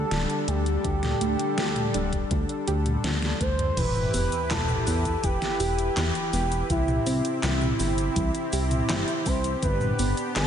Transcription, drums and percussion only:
0.11 snare loud
0.11 closed hi-hat medium
0.30 closed hi-hat soft
0.48 closed hi-hat medium
0.66 closed hi-hat medium
0.84 kick loud
0.84 closed hi-hat medium
1.03 snare soft
1.03 closed hi-hat soft
1.03 mid tom medium
1.21 closed hi-hat medium
1.39 closed hi-hat medium
1.58 snare loud
1.58 closed hi-hat medium
1.76 closed hi-hat soft
1.76 mid tom medium
1.94 closed hi-hat medium
2.13 kick medium
2.13 closed hi-hat medium
2.31 kick loud
2.31 closed hi-hat medium
2.49 closed hi-hat soft
2.68 closed hi-hat medium
2.86 closed hi-hat medium
2.86 mid tom medium
3.04 snare loud
3.04 closed hi-hat medium
3.04 high tom medium
3.22 snare medium
3.22 closed hi-hat soft
3.41 kick loud
3.41 closed hi-hat medium
3.59 closed hi-hat medium
3.59 mid tom medium
3.77 kick loud
3.77 closed hi-hat medium
3.77 crash loud
3.77 cabasa soft
3.96 mid tom medium
3.96 cabasa soft
4.14 open hi-hat medium
4.14 cabasa medium
4.32 closed hi-hat medium
4.32 cabasa soft
4.51 snare loud
4.51 clap loud
4.51 closed hi-hat medium
4.51 cabasa soft
4.69 mid tom medium
4.69 cabasa soft
4.87 open hi-hat medium
4.87 cabasa medium
5.05 kick medium
5.05 closed hi-hat medium
5.05 cabasa soft
5.24 kick loud
5.24 closed hi-hat medium
5.24 cabasa soft
5.42 snare soft
5.42 closed hi-hat soft
5.42 cabasa soft
5.60 open hi-hat medium
5.60 cabasa medium
5.79 closed hi-hat medium
5.79 cabasa soft
5.97 snare loud
5.97 clap loud
5.97 closed hi-hat medium
5.97 cabasa soft
6.15 closed hi-hat soft
6.15 cabasa soft
6.33 open hi-hat medium
6.33 cabasa medium
6.52 closed hi-hat medium
6.52 cabasa soft
6.70 kick loud
6.70 closed hi-hat medium
6.70 cabasa soft
6.88 mid tom medium
6.88 cabasa soft
7.07 open hi-hat medium
7.07 cabasa medium
7.25 closed hi-hat medium
7.25 cabasa soft
7.43 snare loud
7.43 clap loud
7.43 closed hi-hat medium
7.43 cabasa soft
7.61 mid tom medium
7.61 cabasa soft
7.80 open hi-hat medium
7.80 cabasa medium
7.98 closed hi-hat medium
7.98 cabasa soft
8.16 kick loud
8.16 closed hi-hat medium
8.16 cabasa soft
8.35 closed hi-hat soft
8.35 cabasa soft
8.53 open hi-hat medium
8.53 cabasa medium
8.71 closed hi-hat medium
8.71 mid tom medium
8.71 cabasa soft
8.89 snare loud
8.89 clap loud
8.89 closed hi-hat medium
8.89 cabasa soft
9.08 closed hi-hat soft
9.08 cabasa soft
9.26 kick loud
9.26 open hi-hat medium
9.26 cabasa medium
9.44 closed hi-hat medium
9.44 cabasa soft
9.63 kick loud
9.63 closed hi-hat medium
9.63 cabasa soft
9.81 mid tom loud
9.81 cabasa soft
9.99 open hi-hat medium
9.99 cabasa medium
10.17 closed hi-hat medium
10.17 cabasa soft
10.36 snare loud
10.36 clap medium
10.36 closed hi-hat medium
10.36 cabasa soft

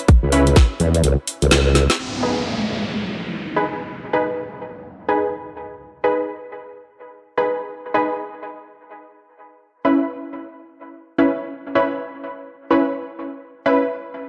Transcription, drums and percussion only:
0.08 kick loud
0.08 closed hi-hat medium
0.32 open hi-hat loud
0.47 closed hi-hat medium
0.56 kick loud
0.56 snare loud
0.56 closed hi-hat medium
0.80 open hi-hat medium
0.94 closed hi-hat medium
1.04 closed hi-hat medium
1.27 open hi-hat loud
1.42 closed hi-hat medium
1.51 snare loud
1.51 closed hi-hat medium
1.75 snare medium
1.75 open hi-hat medium
1.90 snare medium
1.90 closed hi-hat medium

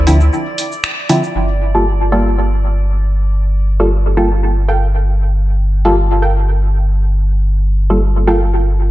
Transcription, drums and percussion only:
0.07 open hi-hat medium
0.07 shaker medium
0.21 shaker soft
0.33 shaker soft
0.58 open hi-hat medium
0.58 shaker medium
0.72 shaker medium
0.84 finger snap medium
0.84 shaker soft
1.09 open hi-hat medium
1.09 shaker medium
1.24 shaker soft

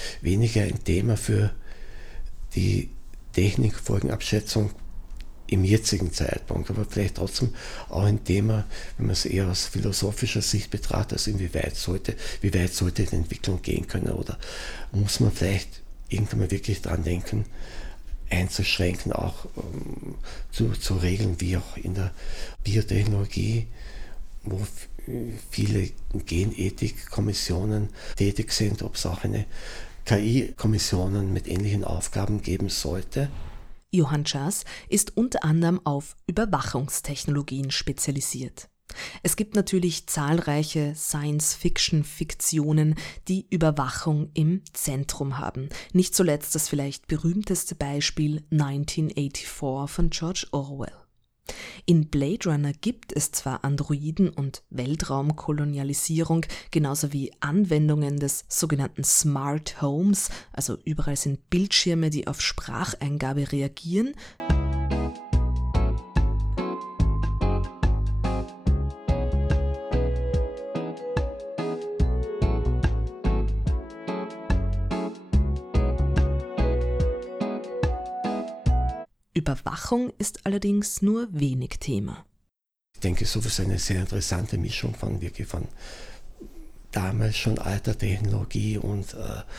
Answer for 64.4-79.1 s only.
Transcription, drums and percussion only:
64.49 kick loud
64.49 cross-stick loud
64.49 closed hi-hat medium
64.73 closed hi-hat medium
64.91 open hi-hat medium
65.15 closed hi-hat medium
65.33 kick loud
65.33 closed hi-hat medium
65.56 closed hi-hat medium
65.75 kick loud
65.75 closed hi-hat medium
65.98 closed hi-hat medium
66.15 kick loud
66.15 cross-stick loud
66.15 closed hi-hat medium
66.40 closed hi-hat soft
66.58 closed hi-hat medium
66.81 closed hi-hat soft
67.00 kick loud
67.00 closed hi-hat medium
67.23 cross-stick medium
67.23 closed hi-hat soft
67.41 closed hi-hat medium
67.64 closed hi-hat medium
67.83 kick loud
67.83 cross-stick loud
67.83 closed hi-hat medium
68.06 closed hi-hat medium
68.24 open hi-hat medium
68.48 closed hi-hat medium
68.67 kick loud
68.67 closed hi-hat medium
68.90 closed hi-hat medium
69.08 kick loud
69.08 closed hi-hat medium
69.32 closed hi-hat soft
69.50 kick loud
69.50 cross-stick loud
69.50 closed hi-hat medium
69.74 closed hi-hat soft
69.93 closed hi-hat medium
70.16 closed hi-hat medium
70.34 kick loud
70.34 closed hi-hat medium
70.57 closed hi-hat soft
70.76 closed hi-hat medium
70.97 closed hi-hat medium
71.17 kick loud
71.17 cross-stick loud
71.17 closed hi-hat medium
71.40 closed hi-hat medium
71.58 open hi-hat medium
71.82 closed hi-hat medium
72.00 kick loud
72.00 closed hi-hat medium
72.23 closed hi-hat medium
72.42 kick medium
72.42 closed hi-hat medium
72.65 closed hi-hat soft
72.83 kick loud
72.83 cross-stick loud
72.83 closed hi-hat medium
73.07 closed hi-hat soft
73.25 closed hi-hat medium
73.48 closed hi-hat medium
73.67 kick loud
73.67 closed hi-hat medium
73.90 closed hi-hat soft
74.08 closed hi-hat medium
74.30 closed hi-hat medium
74.50 kick loud
74.50 cross-stick loud
74.50 closed hi-hat medium
74.73 closed hi-hat medium
74.91 open hi-hat medium
75.15 closed hi-hat medium
75.33 kick loud
75.33 closed hi-hat medium
75.56 closed hi-hat medium
75.75 kick medium
75.75 closed hi-hat medium
75.98 closed hi-hat medium
76.16 kick loud
76.16 cross-stick loud
76.16 closed hi-hat medium
76.40 closed hi-hat soft
76.58 closed hi-hat medium
76.81 closed hi-hat soft
77.00 kick loud
77.00 closed hi-hat medium
77.22 closed hi-hat soft
77.41 closed hi-hat medium
77.64 closed hi-hat medium
77.83 kick loud
77.83 cross-stick loud
77.83 closed hi-hat medium
78.06 closed hi-hat medium
78.24 open hi-hat medium
78.48 closed hi-hat medium
78.66 kick loud
78.66 closed hi-hat medium
78.89 closed hi-hat medium

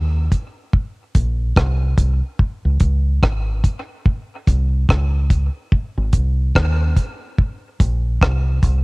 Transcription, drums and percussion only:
0.32 kick medium
0.32 closed hi-hat medium
0.73 kick loud
1.15 kick medium
1.15 closed hi-hat medium
1.56 kick loud
1.56 cross-stick loud
1.98 kick medium
1.98 closed hi-hat medium
2.39 kick loud
2.80 kick medium
2.80 closed hi-hat medium
3.23 kick loud
3.23 cross-stick loud
3.64 kick medium
3.64 closed hi-hat medium
4.06 kick loud
4.47 kick medium
4.47 closed hi-hat medium
4.89 kick loud
4.89 cross-stick loud
5.30 kick medium
5.30 closed hi-hat medium
5.72 kick loud
6.13 kick medium
6.13 closed hi-hat medium
6.55 kick loud
6.55 cross-stick loud
6.96 kick medium
6.96 closed hi-hat medium
7.38 kick loud
7.80 kick medium
7.80 closed hi-hat medium
8.21 kick loud
8.21 cross-stick loud
8.63 kick medium
8.63 closed hi-hat medium

